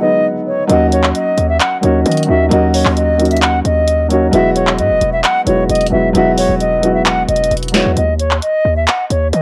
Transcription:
Already playing: grand piano B3 D#4
0.00 grand piano F#3 G#3 B3 D#4, flute D#5
0.47 flute C#5
0.67 808-style bass D#2, grand piano F#3 A#3 C#4 D#4, flute D#5, closed hi-hat
0.72 grand piano F#4
0.92 flute C#5, closed hi-hat
1.03 clap
1.15 flute D#5, closed hi-hat
1.38 808-style bass D#2, closed hi-hat
1.49 flute E5
1.60 flute F#5, clap, closed hi-hat
1.81 808-style bass D#2, grand piano F#3 A#3 C#4 D#4, flute C#5, closed hi-hat
1.85 grand piano F#4
2.06 808-style bass D#3, flute D#5, closed hi-hat
2.12 closed hi-hat
2.17 closed hi-hat
2.23 grand piano F#3, closed hi-hat
2.27 808-style bass D#2, grand piano A#3 C#4 D#4 F#4, flute E5
2.49 808-style bass D#2, grand piano F#3 A#3 C#4 D#4, flute D#5, closed hi-hat
2.53 grand piano F#4
2.74 flute C#5, open hi-hat
2.85 808-style bass D#2, clap
2.97 flute D#5, closed hi-hat
3.17 grand piano F#3 A#3 C#4 D#4, closed hi-hat
3.22 grand piano F#4, closed hi-hat
3.31 flute E5, closed hi-hat
3.37 closed hi-hat
3.42 flute F#5, clap, closed hi-hat
3.65 808-style bass D#2, flute D#5, closed hi-hat
3.88 closed hi-hat
4.09 grand piano F#3 A#3 C#4 D#4, flute C#5, closed hi-hat
4.13 grand piano F#4
4.31 808-style bass E1, grand piano F#3 G#3 B3 E4, flute E5, closed hi-hat
4.35 grand piano F#4
4.56 flute C#5, closed hi-hat
4.67 clap
4.78 808-style bass G#2, flute D#5, closed hi-hat
4.90 808-style bass E1
5.01 808-style bass E1, closed hi-hat
5.13 flute E5
5.24 flute F#5, clap, closed hi-hat
5.45 808-style bass E1, grand piano F#3 G#3 B3 E4, flute C#5, closed hi-hat
5.49 grand piano F#4
5.69 808-style bass E1, flute D#5, closed hi-hat
5.75 closed hi-hat
5.81 closed hi-hat
5.87 grand piano F#3, closed hi-hat
5.91 808-style bass E1, grand piano G#3 B3 E4 F#4, flute E5
6.13 808-style bass E1, grand piano F#3 G#3 B3 E4, flute E5, closed hi-hat
6.17 grand piano F#4
6.38 flute C#5, open hi-hat
6.49 808-style bass E1
6.60 flute D#5, closed hi-hat
6.81 grand piano F#3 G#3 B3 E4, closed hi-hat
6.85 grand piano F#4
6.94 flute E5
7.06 flute F#5, clap, closed hi-hat
7.29 808-style bass E1, flute D#5, closed hi-hat
7.36 closed hi-hat
7.44 closed hi-hat
7.51 808-style bass E1, closed hi-hat
7.57 closed hi-hat
7.63 closed hi-hat
7.68 grand piano F#3, closed hi-hat
7.73 grand piano G#3 B3 E4 F#4, flute C#5, snare, closed hi-hat
7.85 808-style bass E2
7.97 808-style bass D#2, flute D#5, closed hi-hat
8.19 flute C#5, closed hi-hat
8.31 clap
8.42 flute D#5, closed hi-hat
8.65 808-style bass D#2
8.76 flute E5
8.88 flute F#5, clap, closed hi-hat
9.10 808-style bass D#2, flute C#5, closed hi-hat
9.33 808-style bass D#3, flute D#5, closed hi-hat

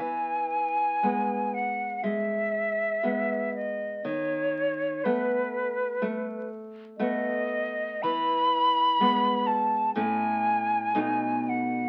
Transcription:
0.00 nylon-string guitar E3, flute G#5
1.03 nylon-string guitar G#3 B3
1.54 flute F#5
2.03 nylon-string guitar G#3, flute E5
3.03 nylon-string guitar G#3 B3
3.55 flute D#5
4.04 nylon-string guitar D#3, flute C#5
5.04 nylon-string guitar A3 B3, flute B4
6.02 nylon-string guitar A3
6.98 nylon-string guitar A3 B3, flute D#5
8.02 nylon-string guitar E3, flute B5
9.00 nylon-string guitar G#3 B3
9.47 flute A5
9.95 nylon-string guitar A2 A3 C#4, flute G#5
10.95 nylon-string guitar B2 A3 D#4
11.49 flute F#5

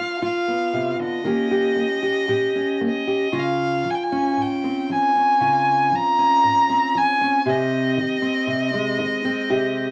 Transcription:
Already playing: steel-string acoustic guitar G2 G3 F4, violin F5
0.21 steel-string acoustic guitar D3 F4, violin F5
0.48 steel-string acoustic guitar B3
0.73 steel-string acoustic guitar C3
0.99 steel-string acoustic guitar D3
1.04 violin D#5
1.24 steel-string acoustic guitar D#3 A#3 C#4 G4
1.51 steel-string acoustic guitar G4
1.76 steel-string acoustic guitar A#3
2.03 steel-string acoustic guitar G4
2.28 steel-string acoustic guitar A#2 G4
2.55 steel-string acoustic guitar C#4
2.81 steel-string acoustic guitar A#3
2.86 violin D#5
3.07 steel-string acoustic guitar G4
3.32 steel-string acoustic guitar C#3 F4
3.38 violin F5
3.84 steel-string acoustic guitar F3
3.90 violin G#5
3.95 violin G5
4.03 violin G#5
4.12 steel-string acoustic guitar C#4
4.37 steel-string acoustic guitar G#2
4.41 violin G5
4.64 steel-string acoustic guitar C4
4.89 steel-string acoustic guitar F3, violin G#5
5.16 steel-string acoustic guitar C#4
5.40 steel-string acoustic guitar C#3 F4
5.91 steel-string acoustic guitar F3, violin A#5
6.18 steel-string acoustic guitar C#4
6.43 steel-string acoustic guitar G#2
6.69 steel-string acoustic guitar C4
6.95 steel-string acoustic guitar F3, violin G#5
7.21 steel-string acoustic guitar C#4
7.46 steel-string acoustic guitar C3 G4, violin D#5
7.97 steel-string acoustic guitar D#3
8.22 steel-string acoustic guitar C4
8.47 steel-string acoustic guitar C3
8.74 steel-string acoustic guitar G#3
8.99 steel-string acoustic guitar D#3
9.25 steel-string acoustic guitar C4
9.50 steel-string acoustic guitar C3 G4

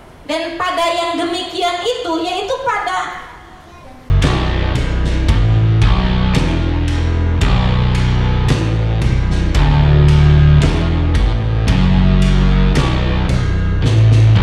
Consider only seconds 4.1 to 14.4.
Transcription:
Already playing: distorted electric guitar F#2
4.21 fingered electric bass B0, distorted electric guitar B1, snare, ride
4.73 fingered electric bass B0, distorted electric guitar B1, ride
5.04 snare
5.28 fingered electric bass A1, distorted electric guitar A2, kick, ride
5.81 fingered electric bass B0, distorted electric guitar B1, kick, ride
6.34 fingered electric bass E1, distorted electric guitar E2, snare, ride
6.88 ride
7.41 fingered electric bass B0, distorted electric guitar B1, kick, ride
7.95 ride
8.48 fingered electric bass A1, distorted electric guitar A2, snare, ride
9.02 fingered electric bass B0, distorted electric guitar B1, ride
9.30 snare
9.54 fingered electric bass D1, distorted electric guitar D2, kick, ride
10.08 ride
10.60 fingered electric bass E1, distorted electric guitar E2, snare, ride
11.14 fingered electric bass A1, distorted electric guitar A2, kick, ride
11.67 fingered electric bass F#1, distorted electric guitar F#2, kick, ride
12.22 ride
12.74 fingered electric bass B0, distorted electric guitar B1, snare, ride
13.28 fingered electric bass B0, distorted electric guitar B1, ride
13.82 fingered electric bass A1, distorted electric guitar A2, snare
14.12 snare
14.35 fingered electric bass B0, distorted electric guitar B1, high tom

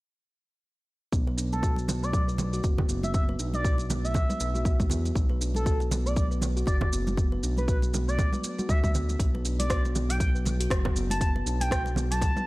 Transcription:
1.12 analog synth bass B1, kalimba B3, kick, shaker
1.27 kalimba B4, muted conga
1.37 kalimba D4, shaker
1.53 analog synth lead A4, muted conga, high conga, shaker
1.63 kalimba F#4, kick, shaker
1.76 muted conga, shaker
1.88 kalimba B3, high conga, low conga, shaker
2.03 kalimba A3, analog synth lead D5, shaker
2.13 kalimba F#3, analog synth lead D5, kick, muted conga, shaker
2.28 kalimba B4, shaker
2.38 muted conga, high conga, low conga, shaker
2.53 kalimba F#4, shaker
2.64 analog synth bass F#1, kalimba F#4, kick, muted conga, shaker
2.78 kick, low conga
2.89 analog synth bass F#1, kalimba B3, shaker
3.03 analog synth lead E5, muted conga, high conga, shaker
3.14 kalimba B3, analog synth lead E5, kick, shaker
3.29 kalimba B4, muted conga
3.39 analog synth bass B1, kalimba D4, shaker
3.53 analog synth lead D5, muted conga, high conga, shaker
3.65 kalimba F#4, kick, shaker
3.78 muted conga, shaker
3.90 kalimba B3, high conga, low conga, shaker
4.04 kalimba A3, analog synth lead E5, shaker
4.14 kalimba F#3, kick, muted conga, low conga, shaker
4.29 kalimba B4, high conga, shaker
4.40 analog synth bass B1, muted conga, shaker
4.55 kalimba F#4, high conga, shaker
4.65 kalimba F#4, kick, muted conga, high conga, shaker
4.80 kick, high conga, shaker
4.90 analog synth bass E2, kalimba B3, low conga, shaker
5.05 muted conga, shaker
5.16 analog synth bass B1, kalimba B3, kick, shaker
5.29 kalimba B4, muted conga
5.41 kalimba D4, shaker
5.54 analog synth lead A4, muted conga, high conga, shaker
5.66 kalimba F#4, kick, shaker
5.80 muted conga, shaker
5.91 kalimba B3, high conga, low conga, shaker
6.06 kalimba A3, analog synth lead D5, shaker
6.16 kalimba F#3, analog synth lead D5, kick, muted conga, shaker
6.31 kalimba B4, shaker
6.41 muted conga, high conga, low conga, shaker
6.57 kalimba F#4, shaker
6.66 analog synth bass F#1, kalimba F#4, analog synth lead D5, kick, muted conga, shaker
6.81 analog synth lead D5, kick, low conga
6.93 analog synth bass F#1, kalimba B3, shaker
7.07 muted conga, high conga, shaker
7.17 kalimba B3, kick, shaker
7.32 kalimba B4, muted conga
7.43 analog synth bass B1, kalimba D4, shaker
7.57 analog synth lead B4, muted conga, high conga, shaker
7.68 kalimba F#4, analog synth lead B4, kick, shaker
7.82 muted conga, shaker
7.93 kalimba B3, high conga, low conga, shaker
8.08 kalimba A3, analog synth lead D5, shaker
8.19 kalimba F#3, kick, muted conga, low conga, shaker
8.33 kalimba B4, high conga, shaker
8.44 muted conga, shaker
8.59 kalimba F#4, high conga, shaker
8.69 analog synth bass D2, kalimba F#4, analog synth lead E5, kick, muted conga, high conga, shaker
8.84 analog synth lead E5, kick, high conga, shaker
8.94 kalimba B3, low conga, shaker
9.09 muted conga, shaker
9.20 analog synth bass B1, kalimba B3, kick, closed hi-hat, shaker
9.34 kalimba B4, muted conga
9.45 kalimba D4, shaker
9.59 analog synth lead D5, closed hi-hat, muted conga, high conga, shaker
9.70 kalimba F#4, kick, cross-stick, closed hi-hat, shaker
9.85 muted conga, shaker
9.95 kalimba B3, high conga, low conga, shaker
10.09 kalimba F#3, analog synth lead G5, closed hi-hat, shaker
10.20 kalimba F#3, analog synth lead G5, kick, closed hi-hat, muted conga, shaker
10.35 kalimba B4, shaker
10.45 muted conga, high conga, low conga, shaker
10.60 kalimba F#4, closed hi-hat, shaker
10.70 analog synth bass F#1, kick, cross-stick, closed hi-hat, muted conga, shaker
10.85 kick, cross-stick, low conga
10.96 analog synth bass F#1, kalimba B3, shaker
11.10 analog synth lead A5, closed hi-hat, muted conga, high conga, shaker
11.21 kalimba B3, analog synth lead A5, kick, closed hi-hat, shaker
11.36 kalimba B4, muted conga
11.46 analog synth bass B1, kalimba D4, shaker
11.60 analog synth lead G5, closed hi-hat, muted conga, high conga, shaker
11.71 kalimba F#4, kick, cross-stick, closed hi-hat, shaker
11.86 muted conga, shaker
11.96 kalimba B3, high conga, low conga, shaker
12.11 kalimba F#3, analog synth lead A5, closed hi-hat, shaker
12.21 kalimba F#3, kick, closed hi-hat, muted conga, low conga, shaker
12.37 kalimba B4, high conga, shaker

